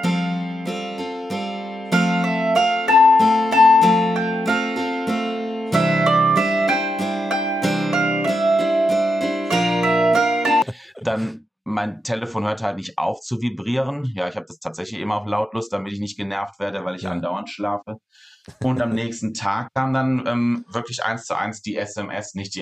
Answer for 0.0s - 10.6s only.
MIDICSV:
0, 0, Header, 1, 3, 480
1, 0, Start_track
1, 0, Key_signature, -1, "major"
1, 0, Tempo, 632911
1, 21, Time_signature, 3, 2, 24, 8
1, 8055, End_track
2, 0, Start_track
2, 0, Title_t, "Mandolin"
2, 0, Program_c, 0, 25
2, 0, Note_on_c, 0, 77, 66
2, 1204, Note_off_c, 0, 77, 0
2, 1460, Note_on_c, 0, 77, 79
2, 1694, Note_off_c, 0, 77, 0
2, 1698, Note_on_c, 0, 76, 72
2, 1938, Note_off_c, 0, 76, 0
2, 1941, Note_on_c, 0, 77, 83
2, 2182, Note_off_c, 0, 77, 0
2, 2185, Note_on_c, 0, 81, 89
2, 2663, Note_off_c, 0, 81, 0
2, 2672, Note_on_c, 0, 81, 98
2, 3150, Note_off_c, 0, 81, 0
2, 3153, Note_on_c, 0, 79, 74
2, 3372, Note_off_c, 0, 79, 0
2, 3395, Note_on_c, 0, 77, 65
2, 4079, Note_off_c, 0, 77, 0
2, 4358, Note_on_c, 0, 76, 83
2, 4598, Note_off_c, 0, 76, 0
2, 4598, Note_on_c, 0, 74, 83
2, 4830, Note_on_c, 0, 76, 81
2, 4838, Note_off_c, 0, 74, 0
2, 5068, Note_off_c, 0, 76, 0
2, 5071, Note_on_c, 0, 79, 89
2, 5517, Note_off_c, 0, 79, 0
2, 5542, Note_on_c, 0, 79, 96
2, 6011, Note_off_c, 0, 79, 0
2, 6014, Note_on_c, 0, 77, 79
2, 6252, Note_on_c, 0, 76, 73
2, 6266, Note_off_c, 0, 77, 0
2, 6947, Note_off_c, 0, 76, 0
2, 7209, Note_on_c, 0, 77, 81
2, 7439, Note_off_c, 0, 77, 0
2, 7457, Note_on_c, 0, 76, 77
2, 7695, Note_off_c, 0, 76, 0
2, 7698, Note_on_c, 0, 77, 81
2, 7922, Note_off_c, 0, 77, 0
2, 7925, Note_on_c, 0, 81, 92
2, 8055, Note_off_c, 0, 81, 0
2, 8055, End_track
3, 0, Start_track
3, 0, Title_t, "Steel-string acoustic guitar"
3, 0, Program_c, 1, 25
3, 25, Note_on_c, 1, 53, 60
3, 29, Note_on_c, 1, 55, 51
3, 31, Note_on_c, 1, 60, 56
3, 31, Note_on_c, 1, 65, 55
3, 35, Note_on_c, 1, 69, 65
3, 488, Note_off_c, 1, 55, 0
3, 497, Note_off_c, 1, 60, 0
3, 497, Note_on_c, 1, 55, 47
3, 500, Note_off_c, 1, 65, 0
3, 504, Note_off_c, 1, 53, 0
3, 506, Note_on_c, 1, 60, 47
3, 509, Note_off_c, 1, 69, 0
3, 509, Note_on_c, 1, 65, 54
3, 519, Note_on_c, 1, 69, 54
3, 735, Note_off_c, 1, 69, 0
3, 740, Note_off_c, 1, 55, 0
3, 743, Note_off_c, 1, 65, 0
3, 744, Note_off_c, 1, 60, 0
3, 744, Note_on_c, 1, 69, 42
3, 752, Note_on_c, 1, 65, 36
3, 760, Note_on_c, 1, 60, 31
3, 982, Note_off_c, 1, 60, 0
3, 983, Note_off_c, 1, 65, 0
3, 983, Note_off_c, 1, 69, 0
3, 986, Note_on_c, 1, 55, 50
3, 991, Note_on_c, 1, 60, 47
3, 992, Note_on_c, 1, 65, 56
3, 1001, Note_on_c, 1, 69, 55
3, 1449, Note_off_c, 1, 60, 0
3, 1449, Note_off_c, 1, 65, 0
3, 1453, Note_off_c, 1, 55, 0
3, 1453, Note_off_c, 1, 69, 0
3, 1453, Note_on_c, 1, 53, 66
3, 1456, Note_on_c, 1, 57, 61
3, 1458, Note_on_c, 1, 60, 70
3, 1458, Note_on_c, 1, 65, 71
3, 1462, Note_on_c, 1, 69, 81
3, 1926, Note_off_c, 1, 57, 0
3, 1935, Note_on_c, 1, 57, 54
3, 1938, Note_off_c, 1, 53, 0
3, 1938, Note_off_c, 1, 65, 0
3, 1941, Note_off_c, 1, 60, 0
3, 1943, Note_off_c, 1, 69, 0
3, 1944, Note_on_c, 1, 60, 56
3, 1948, Note_on_c, 1, 65, 59
3, 1955, Note_on_c, 1, 69, 55
3, 2173, Note_off_c, 1, 69, 0
3, 2179, Note_off_c, 1, 57, 0
3, 2182, Note_off_c, 1, 65, 0
3, 2182, Note_on_c, 1, 69, 42
3, 2184, Note_off_c, 1, 60, 0
3, 2191, Note_on_c, 1, 65, 40
3, 2199, Note_on_c, 1, 60, 36
3, 2420, Note_off_c, 1, 65, 0
3, 2421, Note_off_c, 1, 60, 0
3, 2422, Note_on_c, 1, 57, 51
3, 2423, Note_off_c, 1, 69, 0
3, 2429, Note_on_c, 1, 65, 60
3, 2430, Note_on_c, 1, 60, 58
3, 2437, Note_on_c, 1, 69, 60
3, 2655, Note_off_c, 1, 69, 0
3, 2663, Note_off_c, 1, 57, 0
3, 2664, Note_off_c, 1, 65, 0
3, 2664, Note_on_c, 1, 69, 48
3, 2667, Note_off_c, 1, 60, 0
3, 2673, Note_on_c, 1, 65, 37
3, 2681, Note_on_c, 1, 60, 38
3, 2893, Note_on_c, 1, 53, 65
3, 2894, Note_off_c, 1, 60, 0
3, 2895, Note_off_c, 1, 65, 0
3, 2898, Note_off_c, 1, 69, 0
3, 2901, Note_on_c, 1, 57, 73
3, 2903, Note_on_c, 1, 60, 67
3, 2904, Note_on_c, 1, 65, 74
3, 2907, Note_on_c, 1, 69, 76
3, 3371, Note_off_c, 1, 57, 0
3, 3378, Note_off_c, 1, 53, 0
3, 3380, Note_on_c, 1, 57, 55
3, 3384, Note_off_c, 1, 65, 0
3, 3385, Note_off_c, 1, 69, 0
3, 3388, Note_off_c, 1, 60, 0
3, 3391, Note_on_c, 1, 60, 55
3, 3394, Note_on_c, 1, 65, 63
3, 3407, Note_on_c, 1, 69, 59
3, 3601, Note_off_c, 1, 69, 0
3, 3610, Note_off_c, 1, 65, 0
3, 3610, Note_on_c, 1, 69, 43
3, 3619, Note_on_c, 1, 65, 40
3, 3622, Note_off_c, 1, 57, 0
3, 3623, Note_off_c, 1, 60, 0
3, 3632, Note_on_c, 1, 60, 32
3, 3843, Note_off_c, 1, 60, 0
3, 3844, Note_on_c, 1, 57, 53
3, 3852, Note_on_c, 1, 60, 56
3, 3853, Note_off_c, 1, 69, 0
3, 3855, Note_off_c, 1, 65, 0
3, 3862, Note_on_c, 1, 69, 59
3, 3864, Note_on_c, 1, 65, 61
3, 4334, Note_off_c, 1, 57, 0
3, 4339, Note_on_c, 1, 48, 68
3, 4340, Note_on_c, 1, 52, 66
3, 4343, Note_off_c, 1, 60, 0
3, 4343, Note_off_c, 1, 69, 0
3, 4344, Note_off_c, 1, 65, 0
3, 4346, Note_on_c, 1, 62, 70
3, 4348, Note_on_c, 1, 64, 79
3, 4349, Note_on_c, 1, 55, 71
3, 4351, Note_on_c, 1, 72, 74
3, 4812, Note_off_c, 1, 55, 0
3, 4821, Note_off_c, 1, 48, 0
3, 4821, Note_on_c, 1, 55, 48
3, 4822, Note_off_c, 1, 52, 0
3, 4826, Note_off_c, 1, 64, 0
3, 4827, Note_off_c, 1, 72, 0
3, 4830, Note_off_c, 1, 62, 0
3, 4833, Note_on_c, 1, 62, 63
3, 4835, Note_on_c, 1, 64, 54
3, 4841, Note_on_c, 1, 72, 61
3, 5054, Note_off_c, 1, 72, 0
3, 5056, Note_off_c, 1, 64, 0
3, 5062, Note_off_c, 1, 55, 0
3, 5063, Note_on_c, 1, 72, 39
3, 5064, Note_off_c, 1, 62, 0
3, 5065, Note_on_c, 1, 64, 44
3, 5073, Note_on_c, 1, 62, 36
3, 5078, Note_on_c, 1, 55, 32
3, 5289, Note_off_c, 1, 55, 0
3, 5296, Note_off_c, 1, 62, 0
3, 5298, Note_on_c, 1, 55, 55
3, 5303, Note_off_c, 1, 72, 0
3, 5304, Note_off_c, 1, 64, 0
3, 5305, Note_on_c, 1, 62, 58
3, 5313, Note_on_c, 1, 64, 59
3, 5320, Note_on_c, 1, 72, 63
3, 5779, Note_on_c, 1, 48, 63
3, 5781, Note_off_c, 1, 55, 0
3, 5785, Note_off_c, 1, 72, 0
3, 5787, Note_on_c, 1, 52, 74
3, 5788, Note_off_c, 1, 64, 0
3, 5789, Note_on_c, 1, 55, 76
3, 5790, Note_off_c, 1, 62, 0
3, 5793, Note_on_c, 1, 62, 80
3, 5794, Note_on_c, 1, 72, 78
3, 6261, Note_off_c, 1, 48, 0
3, 6265, Note_off_c, 1, 52, 0
3, 6266, Note_off_c, 1, 55, 0
3, 6269, Note_off_c, 1, 72, 0
3, 6272, Note_off_c, 1, 62, 0
3, 6275, Note_on_c, 1, 55, 49
3, 6275, Note_on_c, 1, 62, 51
3, 6284, Note_on_c, 1, 64, 55
3, 6288, Note_on_c, 1, 72, 63
3, 6502, Note_off_c, 1, 72, 0
3, 6508, Note_off_c, 1, 64, 0
3, 6509, Note_off_c, 1, 55, 0
3, 6509, Note_off_c, 1, 62, 0
3, 6511, Note_on_c, 1, 72, 41
3, 6517, Note_on_c, 1, 64, 40
3, 6524, Note_on_c, 1, 62, 38
3, 6528, Note_on_c, 1, 55, 36
3, 6732, Note_off_c, 1, 55, 0
3, 6738, Note_off_c, 1, 62, 0
3, 6741, Note_on_c, 1, 55, 52
3, 6747, Note_off_c, 1, 64, 0
3, 6747, Note_off_c, 1, 72, 0
3, 6747, Note_on_c, 1, 62, 49
3, 6756, Note_on_c, 1, 64, 56
3, 6760, Note_on_c, 1, 72, 63
3, 6973, Note_off_c, 1, 72, 0
3, 6979, Note_off_c, 1, 64, 0
3, 6982, Note_off_c, 1, 55, 0
3, 6982, Note_on_c, 1, 72, 49
3, 6985, Note_off_c, 1, 62, 0
3, 6989, Note_on_c, 1, 64, 44
3, 6997, Note_on_c, 1, 62, 45
3, 7001, Note_on_c, 1, 55, 41
3, 7212, Note_on_c, 1, 46, 65
3, 7213, Note_off_c, 1, 62, 0
3, 7218, Note_on_c, 1, 53, 73
3, 7220, Note_off_c, 1, 55, 0
3, 7221, Note_off_c, 1, 64, 0
3, 7222, Note_on_c, 1, 62, 74
3, 7223, Note_off_c, 1, 72, 0
3, 7223, Note_on_c, 1, 58, 73
3, 7224, Note_on_c, 1, 65, 67
3, 7228, Note_on_c, 1, 70, 76
3, 7676, Note_off_c, 1, 58, 0
3, 7685, Note_on_c, 1, 58, 47
3, 7686, Note_off_c, 1, 62, 0
3, 7691, Note_off_c, 1, 65, 0
3, 7695, Note_on_c, 1, 62, 53
3, 7697, Note_off_c, 1, 46, 0
3, 7700, Note_off_c, 1, 70, 0
3, 7700, Note_on_c, 1, 65, 62
3, 7701, Note_off_c, 1, 53, 0
3, 7709, Note_on_c, 1, 70, 61
3, 7915, Note_off_c, 1, 70, 0
3, 7924, Note_off_c, 1, 65, 0
3, 7924, Note_on_c, 1, 70, 45
3, 7933, Note_on_c, 1, 65, 41
3, 7934, Note_off_c, 1, 58, 0
3, 7934, Note_off_c, 1, 62, 0
3, 7943, Note_on_c, 1, 62, 40
3, 7948, Note_on_c, 1, 58, 34
3, 8055, Note_off_c, 1, 58, 0
3, 8055, Note_off_c, 1, 62, 0
3, 8055, Note_off_c, 1, 65, 0
3, 8055, Note_off_c, 1, 70, 0
3, 8055, End_track
0, 0, End_of_file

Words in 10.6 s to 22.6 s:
Dann mein Telefon hört halt nicht auf zu vibrieren. Ja, ich habe das tatsächlich immer auf lautlos, damit ich nicht genervt werde, weil ich ja. andauernd schlafe. Und am nächsten Tag kam dann ähm, wirklich eins zu eins die SMS, nicht die